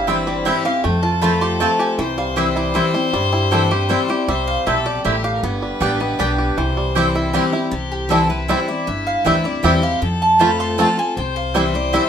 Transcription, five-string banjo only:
0.00 0.27 C4 medium
0.00 0.42 E4 medium
0.08 0.61 G3 medium
0.27 1.67 C4 medium
0.46 0.84 E4 medium
0.65 0.84 E3 medium
0.84 1.21 A3 medium
1.03 1.57 F4 medium
1.22 1.59 A3 medium
1.42 1.78 G4 medium
1.60 1.99 A3 medium
1.79 1.99 G4 medium
1.99 3.39 E3 medium
2.18 2.75 G3 medium
2.37 3.71 G4 medium
2.56 2.94 E4 medium
2.75 3.13 G3 medium
2.94 3.31 E4 medium
3.13 3.51 G3 medium
3.33 3.86 E4 medium
3.52 3.90 G3 medium
3.71 4.09 G4 medium
3.91 4.28 G3 medium
4.10 4.86 G4 medium
4.28 4.66 G3 medium
4.67 5.05 G3 medium
4.86 5.24 G4 medium
5.05 5.62 G3 medium
5.24 5.81 G4 medium
5.44 5.97 B3 medium
5.62 6.77 G3 medium
5.82 6.38 G4 medium
6.01 6.54 B3 medium
6.19 6.58 D4 medium
6.38 6.96 G4 medium
6.58 7.12 E3 medium
6.77 7.31 G3 medium
6.96 7.50 G4 medium
7.15 7.52 E4 medium
7.34 7.73 G3 medium
7.53 7.73 E4 medium
8.11 8.20 G3 medium
8.11 8.20 C4 medium
8.11 8.20 E4 medium
8.50 8.58 G3 medium
8.50 8.58 C4 medium
8.50 8.58 E4 medium
9.26 9.35 G3 medium
9.26 9.35 C4 medium
9.26 9.35 E4 medium
9.65 9.73 G3 medium
9.65 9.73 C4 medium
9.65 9.73 E4 medium
10.41 10.49 A3 medium
10.41 10.49 C4 medium
10.41 10.49 F4 medium
10.79 10.87 A3 medium
10.79 10.88 C4 medium
10.79 10.88 F4 medium
11.55 11.64 G3 medium
11.55 11.64 C4 medium
11.55 11.64 E4 medium
11.94 12.02 G3 medium
11.94 12.02 C4 medium
11.94 12.02 E4 medium

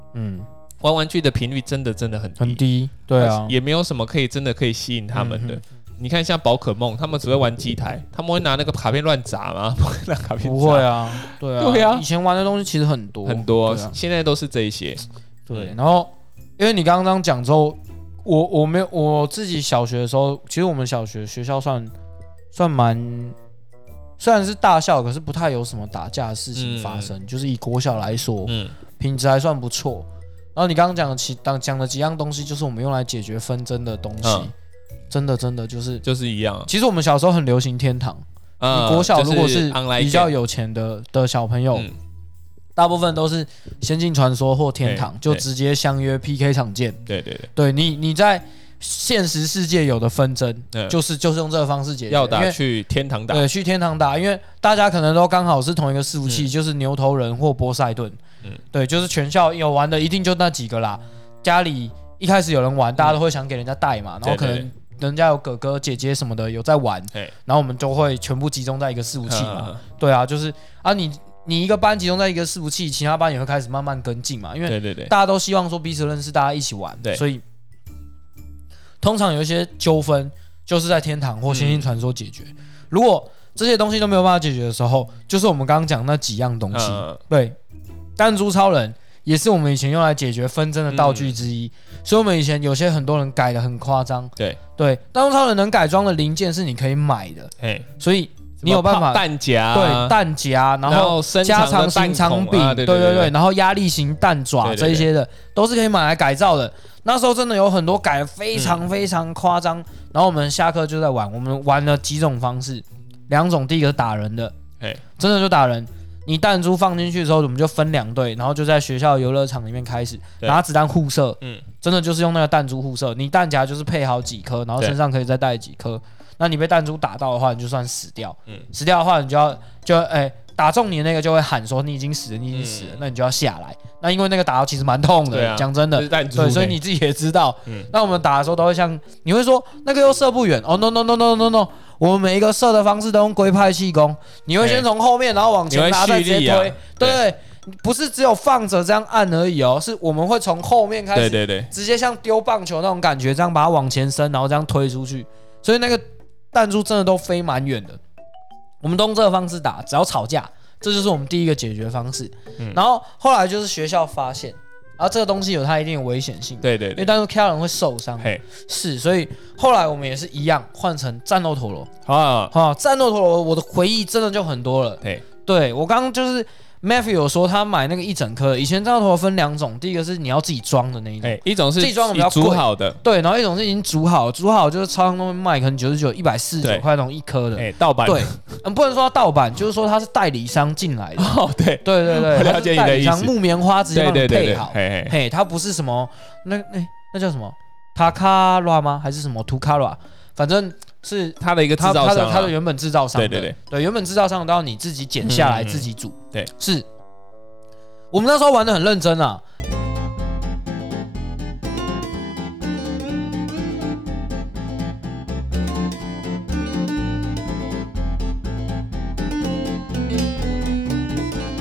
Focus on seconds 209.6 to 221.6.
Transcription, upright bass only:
209.68 210.07 A1 medium
210.17 210.56 E1 medium
210.66 211.05 A1 medium
211.14 211.53 E1 medium
211.63 212.02 A1 medium
212.12 212.51 E2 medium
212.60 212.99 D2 medium
213.10 213.48 A1 medium
213.56 213.96 A1 medium
214.06 214.45 E1 medium
214.54 214.93 A1 medium
215.03 215.24 B1 medium
215.27 215.48 C2 medium
215.51 215.90 D2 medium
216.00 216.39 A1 medium
216.48 216.87 D2 medium
216.97 217.36 A1 medium
217.46 217.85 A1 medium
217.95 218.34 E1 medium
218.44 218.83 A1 medium
218.92 219.31 E1 medium
219.41 219.80 F1 medium
219.89 220.28 C2 medium
220.36 220.76 E1 medium
220.85 221.06 C2 medium
221.10 221.31 B1 medium
221.34 221.61 A1 medium

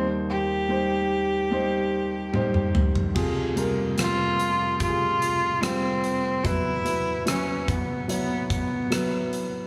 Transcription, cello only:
0.30 2.72 G4 medium
4.00 4.77 F4 medium
4.81 5.65 F4 medium
5.63 6.47 C4 medium
6.45 7.27 E4 medium
7.27 7.70 C#4 medium
7.69 8.10 B3 medium
8.10 8.48 B3 medium
8.51 9.29 B3 medium

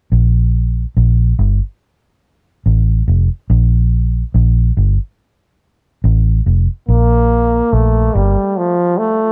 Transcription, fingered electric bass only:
0.12 0.84 A#1 medium
0.97 1.32 A#1 medium
1.39 1.59 G1 medium
2.66 3.01 A1 medium
3.08 3.28 F1 medium
3.50 4.22 A#1 loud
4.34 4.70 A#1 medium
4.77 4.97 G1 medium
6.04 6.40 A1 loud
6.46 6.66 F1 medium
6.88 7.61 A#1 medium
7.73 8.09 A#1 medium
8.15 8.35 G1 medium

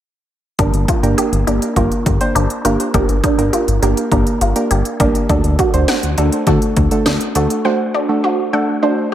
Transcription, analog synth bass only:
0.59 0.71 G1 loud
0.74 0.86 G1 medium
1.03 1.15 G1 medium
1.32 1.45 G1 loud
1.47 1.59 G1 medium
1.76 1.89 G1 loud
2.06 2.18 G1 medium
2.35 2.47 G1 medium
2.65 2.77 G1 medium
2.94 3.06 G1 loud
3.09 3.21 G1 medium
3.38 3.50 G1 medium
3.68 3.80 G1 medium
3.82 3.94 G1 medium
4.12 4.24 G1 loud
4.41 4.53 G1 loud
4.71 4.83 G1 loud
5.00 5.12 G1 medium
5.29 5.42 D2 loud
5.44 5.56 D2 medium
5.74 5.86 D2 medium
6.03 6.15 D2 medium
6.18 6.30 D2 medium
6.47 6.59 D2 loud
6.77 6.89 D2 medium
7.06 7.18 D2 medium
7.35 7.47 D2 loud

